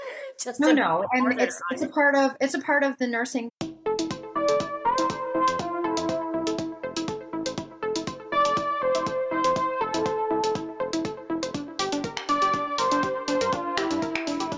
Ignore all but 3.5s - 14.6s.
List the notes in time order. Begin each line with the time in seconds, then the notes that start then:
3.61 E4, kick, closed hi-hat
3.86 F1 A4
3.99 F1 E4, closed hi-hat
4.11 C5, kick, closed hi-hat
4.35 F1 E4 D5
4.48 F1 A4, closed hi-hat
4.60 E4, kick, closed hi-hat
4.85 F1 C5
4.98 F1 E4, closed hi-hat
5.10 A4, kick, closed hi-hat
5.34 F1 E4 C5
5.48 F2 C5, closed hi-hat
5.59 E4 F4, kick, closed hi-hat
5.84 F1 E4 A4
5.97 F2 E4, closed hi-hat
6.09 C5, kick, closed hi-hat
6.34 C2 E4
6.47 F1 A4, closed hi-hat
6.58 E4, kick, closed hi-hat
6.83 F1 C5
6.96 F1 E4, closed hi-hat
7.08 A4, kick, closed hi-hat
7.33 A1 E4
7.46 A1 C5, closed hi-hat
7.58 E4, kick, closed hi-hat
7.82 F1 A4
7.95 F1 E4, closed hi-hat
8.07 C5, kick, closed hi-hat
8.32 F1 E4 D5
8.45 F1 A4, closed hi-hat
8.57 E4, kick, closed hi-hat
8.81 F1 C5
8.95 F1 E4, closed hi-hat
9.06 A4, kick, closed hi-hat
9.31 F1 E4 C5
9.44 F2 C5, closed hi-hat
9.56 E4 C5, kick, closed hi-hat
9.81 F1 A4
9.94 F2 E4, closed hi-hat
10.06 C5, kick, closed hi-hat
10.30 C2 E4
10.43 F1 A4, closed hi-hat
10.55 E4, kick, closed hi-hat
10.80 F1 C5
10.93 F1 E4, closed hi-hat
11.05 A4, kick, closed hi-hat
11.30 F1 E4
11.43 F1 C5, closed hi-hat
11.54 D4, kick, closed hi-hat
11.79 G1 G4, open hi-hat
11.92 G1 D4, closed hi-hat
12.04 A#4, kick, closed hi-hat
12.17 finger snap
12.29 G1 D4 D5, open hi-hat
12.42 G1 G4, closed hi-hat
12.54 D4, kick, closed hi-hat
12.78 G1 A#4 C5, open hi-hat
12.91 G1 D4, closed hi-hat
13.03 G4, kick, closed hi-hat
13.28 G1 D4 C5, open hi-hat
13.41 G2 A#4, closed hi-hat
13.53 D4 F4, kick, closed hi-hat
13.77 G1 E4 G4, finger snap, open hi-hat
13.90 G2 D4, closed hi-hat
14.02 A#4, kick, closed hi-hat
14.15 finger snap
14.27 F1 D4, open hi-hat
14.40 G1 G4, closed hi-hat
14.52 D4, kick, closed hi-hat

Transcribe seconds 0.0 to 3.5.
Just no, no, and it's it's a part of it's a part of the nursing